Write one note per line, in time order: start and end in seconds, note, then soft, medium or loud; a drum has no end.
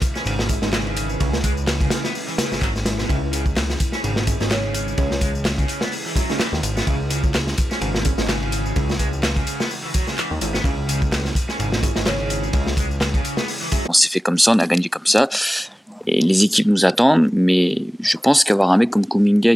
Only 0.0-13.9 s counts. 0.00 13.88 C#3 medium
0.00 13.88 E3 medium
0.00 13.88 G#3 medium
0.00 13.88 E4 medium
0.00 3.08 B4 medium
0.00 kick loud
0.00 open hi-hat medium
0.00 ride medium
0.00 tambourine medium
0.15 0.20 C#4 medium
0.15 snare soft
0.15 tambourine soft
0.26 0.58 G#1 loud
0.26 0.32 C#3 medium
0.26 ride loud
0.26 tambourine soft
0.39 0.44 B2 medium
0.39 snare medium
0.49 0.61 G#3 medium
0.49 0.61 C#4 medium
0.49 0.61 E4 medium
0.49 kick medium
0.49 open hi-hat medium
0.49 ride medium
0.49 tambourine medium
0.62 1.17 G#1 medium
0.62 0.72 G#3 medium
0.62 0.72 C#4 medium
0.62 0.72 D#4 loud
0.62 snare medium
0.62 tambourine soft
0.73 0.79 C#3 medium
0.73 snare loud
0.73 clap loud
0.73 ride medium
0.73 tambourine soft
0.86 1.32 C#3 medium
0.86 ride soft
0.97 open hi-hat medium
0.97 ride medium
0.97 tambourine medium
1.09 tambourine soft
1.20 1.88 C#2 loud
1.20 1.38 G#3 loud
1.20 1.38 C#4 medium
1.20 1.38 E4 loud
1.20 kick loud
1.20 ride loud
1.20 tambourine soft
1.33 snare medium
1.33 tambourine soft
1.44 1.50 G#3 medium
1.44 kick medium
1.44 open hi-hat medium
1.44 ride medium
1.44 tambourine medium
1.57 tambourine soft
1.67 snare loud
1.67 clap loud
1.67 ride medium
1.67 tambourine soft
1.81 2.03 C#3 medium
1.81 kick loud
1.81 open hi-hat medium
1.81 tambourine soft
1.90 snare loud
1.90 open hi-hat medium
1.90 ride medium
1.90 tambourine medium
2.04 2.12 B3 loud
2.04 snare medium
2.04 tambourine soft
2.15 open hi-hat medium
2.15 tambourine soft
2.28 2.33 E3 medium
2.28 tambourine soft
2.38 2.49 C#3 medium
2.38 snare loud
2.38 open hi-hat medium
2.38 ride medium
2.38 tambourine medium
2.52 2.60 G#1 soft
2.52 2.61 C#3 medium
2.52 snare soft
2.52 tambourine soft
2.61 3.05 G#1 loud
2.61 2.68 F#3 medium
2.61 kick medium
2.61 clap loud
2.61 ride medium
2.61 tambourine soft
2.76 snare soft
2.76 tambourine soft
2.85 3.03 G#3 medium
2.85 3.03 C#4 medium
2.85 3.03 E4 medium
2.85 snare loud
2.85 open hi-hat medium
2.85 ride medium
2.85 tambourine medium
2.98 3.09 B2 medium
2.98 snare soft
2.98 tambourine soft
3.09 3.76 C#2 loud
3.09 3.16 C#3 medium
3.09 3.27 G#3 medium
3.09 3.27 C#4 medium
3.09 3.27 E4 loud
3.09 6.86 G#4 medium
3.09 kick loud
3.09 ride medium
3.09 tambourine soft
3.33 3.43 C#3 medium
3.33 open hi-hat medium
3.33 ride medium
3.33 tambourine medium
3.46 kick loud
3.46 tambourine soft
3.56 snare loud
3.56 clap loud
3.56 ride medium
3.56 tambourine soft
3.70 snare medium
3.70 tambourine soft
3.80 kick loud
3.80 open hi-hat medium
3.80 ride medium
3.80 tambourine medium
3.92 3.98 C#4 medium
3.92 snare soft
3.92 tambourine soft
4.04 4.36 G#1 loud
4.04 4.10 C#3 medium
4.04 ride medium
4.04 tambourine soft
4.16 4.22 B2 medium
4.16 snare medium
4.27 4.39 G#3 medium
4.27 4.38 C#4 medium
4.27 4.38 E4 medium
4.27 kick loud
4.27 open hi-hat medium
4.27 ride medium
4.27 tambourine medium
4.40 4.94 G#1 medium
4.40 4.50 G#3 loud
4.40 4.50 C#4 medium
4.40 4.50 D#4 loud
4.40 snare medium
4.40 tambourine soft
4.50 4.57 C#3 medium
4.50 4.88 C#5 medium
4.50 snare loud
4.50 clap loud
4.50 ride medium
4.50 tambourine soft
4.63 5.10 C#3 medium
4.63 ride soft
4.74 open hi-hat medium
4.74 ride medium
4.74 tambourine medium
4.88 tambourine soft
4.98 5.65 C#2 loud
4.98 5.16 G#3 medium
4.98 5.16 C#4 medium
4.98 5.16 E4 loud
4.98 5.65 C#5 loud
4.98 kick loud
4.98 ride loud
4.98 tambourine soft
5.11 snare medium
5.21 5.28 G#3 medium
5.21 kick loud
5.21 open hi-hat medium
5.21 ride medium
5.21 tambourine medium
5.35 tambourine soft
5.45 snare loud
5.45 clap loud
5.45 ride medium
5.45 tambourine soft
5.58 5.81 C#3 medium
5.58 kick loud
5.58 open hi-hat medium
5.58 tambourine soft
5.68 open hi-hat medium
5.68 ride medium
5.68 tambourine medium
5.81 5.91 B3 loud
5.81 snare medium
5.81 tambourine soft
5.92 open hi-hat medium
5.92 tambourine soft
6.06 6.11 E3 medium
6.16 6.28 F#3 medium
6.16 6.27 G#3 medium
6.16 6.27 C#4 medium
6.16 6.27 E4 loud
6.16 kick loud
6.16 open hi-hat medium
6.16 ride medium
6.16 tambourine medium
6.29 6.39 C#3 medium
6.29 6.39 G#3 loud
6.29 6.39 C#4 medium
6.29 6.39 D#4 loud
6.29 snare soft
6.29 tambourine soft
6.40 6.50 E3 medium
6.40 snare loud
6.40 clap loud
6.40 ride medium
6.40 tambourine soft
6.53 6.61 D#2 loud
6.53 snare soft
6.63 6.82 G#1 loud
6.63 open hi-hat medium
6.63 ride medium
6.63 tambourine medium
6.77 6.85 B3 loud
6.77 snare soft
6.77 tambourine soft
6.87 7.54 C#2 loud
6.87 6.93 C#3 medium
6.87 7.05 G#3 medium
6.87 7.05 C#4 medium
6.87 7.05 E4 loud
6.87 10.64 F#4 medium
6.87 kick loud
6.87 ride medium
6.87 tambourine soft
7.10 7.21 C#3 medium
7.10 open hi-hat medium
7.10 ride medium
7.10 tambourine medium
7.24 kick loud
7.24 tambourine soft
7.34 snare loud
7.34 clap loud
7.34 ride medium
7.34 tambourine soft
7.47 snare medium
7.47 tambourine soft
7.58 kick loud
7.58 open hi-hat medium
7.58 ride medium
7.58 tambourine medium
7.71 7.76 C#4 medium
7.71 snare soft
7.71 tambourine soft
7.81 8.14 G#1 loud
7.81 7.88 C#3 medium
7.81 ride loud
7.81 tambourine soft
7.95 8.00 B2 medium
7.95 snare medium
8.05 8.17 G#3 medium
8.05 8.16 C#4 medium
8.05 8.16 E4 medium
8.05 kick loud
8.05 open hi-hat medium
8.05 ride medium
8.05 tambourine medium
8.18 8.72 G#1 medium
8.18 8.28 G#3 loud
8.18 8.28 C#4 medium
8.18 8.28 D#4 loud
8.18 snare medium
8.18 tambourine soft
8.28 8.35 C#3 medium
8.28 snare loud
8.28 clap loud
8.28 ride loud
8.28 tambourine soft
8.42 8.88 C#3 medium
8.42 ride soft
8.52 open hi-hat medium
8.52 ride medium
8.52 tambourine medium
8.66 tambourine soft
8.76 9.43 C#2 loud
8.76 8.94 G#3 loud
8.76 8.94 C#4 medium
8.76 8.94 E4 loud
8.76 kick loud
8.76 ride medium
8.76 tambourine soft
8.89 snare medium
8.89 tambourine soft
8.99 9.06 G#3 medium
8.99 kick medium
8.99 open hi-hat medium
8.99 ride medium
8.99 tambourine medium
9.13 tambourine soft
9.23 snare loud
9.23 clap loud
9.23 ride medium
9.23 tambourine soft
9.36 9.59 C#3 medium
9.36 kick loud
9.36 open hi-hat soft
9.36 tambourine soft
9.47 open hi-hat medium
9.47 ride medium
9.47 tambourine medium
9.60 9.68 B3 loud
9.60 snare medium
9.60 tambourine soft
9.71 open hi-hat medium
9.71 tambourine soft
9.84 9.89 E3 medium
9.94 10.06 F#3 medium
9.94 kick loud
9.94 open hi-hat medium
9.94 ride medium
9.94 tambourine medium
10.07 10.17 C#3 medium
10.07 snare soft
10.07 tambourine soft
10.18 10.28 E3 medium
10.18 clap loud
10.18 tambourine soft
10.31 10.39 D#2 loud
10.41 10.60 G#1 medium
10.41 10.59 G#3 medium
10.41 10.59 C#4 medium
10.41 10.59 E4 medium
10.41 open hi-hat medium
10.41 ride medium
10.41 tambourine medium
10.54 10.63 B3 loud
10.54 snare soft
10.54 tambourine soft
10.64 11.32 C#2 loud
10.64 10.71 C#3 medium
10.64 10.83 G#3 loud
10.64 10.83 C#4 medium
10.64 10.83 E4 loud
10.64 13.88 G#4 medium
10.64 kick loud
10.64 ride medium
10.64 tambourine soft
10.89 10.99 C#3 medium
10.89 open hi-hat medium
10.89 ride medium
10.89 tambourine medium
11.02 kick loud
11.02 tambourine soft
11.12 snare loud
11.12 clap loud
11.12 ride medium
11.12 tambourine soft
11.25 snare soft
11.25 tambourine soft
11.35 kick loud
11.35 open hi-hat medium
11.35 ride medium
11.35 tambourine medium
11.49 11.54 C#4 medium
11.49 snare soft
11.49 tambourine soft
11.59 11.92 G#1 loud
11.59 11.66 C#3 medium
11.59 ride medium
11.59 tambourine soft
11.72 11.78 B2 medium
11.72 snare medium
11.83 11.94 G#3 medium
11.83 11.94 C#4 medium
11.83 11.94 E4 loud
11.83 kick loud
11.83 open hi-hat medium
11.83 ride medium
11.83 tambourine medium
11.96 12.50 G#1 medium
11.96 12.06 G#3 loud
11.96 12.05 C#4 medium
11.96 12.06 D#4 loud
11.96 snare medium
11.96 tambourine soft
12.06 12.13 C#3 medium
12.06 12.44 C#5 medium
12.06 snare loud
12.06 clap loud
12.06 ride loud
12.06 tambourine soft
12.20 12.66 C#3 medium
12.20 ride soft
12.30 open hi-hat medium
12.30 ride medium
12.30 tambourine medium
12.43 tambourine soft
12.53 13.21 C#2 loud
12.53 12.72 G#3 medium
12.53 12.72 C#4 medium
12.53 12.72 E4 loud
12.53 kick loud
12.53 ride loud
12.53 tambourine soft
12.67 snare medium
12.77 12.84 G#3 medium
12.77 kick medium
12.77 open hi-hat medium
12.77 ride medium
12.77 tambourine medium
12.91 tambourine soft
13.01 snare loud
13.01 clap loud
13.01 ride medium
13.01 tambourine soft
13.14 13.37 C#3 medium
13.14 kick loud
13.14 open hi-hat soft
13.14 tambourine soft
13.25 open hi-hat medium
13.25 ride medium
13.25 tambourine medium
13.37 13.46 B3 loud
13.37 snare medium
13.37 tambourine soft
13.48 open hi-hat medium
13.48 tambourine soft
13.62 13.67 E3 medium
13.72 13.84 F#3 medium
13.72 13.83 G#3 medium
13.72 13.83 C#4 medium
13.72 13.83 E4 medium
13.72 kick medium
13.72 open hi-hat medium
13.72 ride medium
13.72 tambourine medium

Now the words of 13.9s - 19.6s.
on s'est fait comme ça, on a gagné comme ça. Et les équipes nous attendent, mais je pense qu'avoir un mec comme Kuminga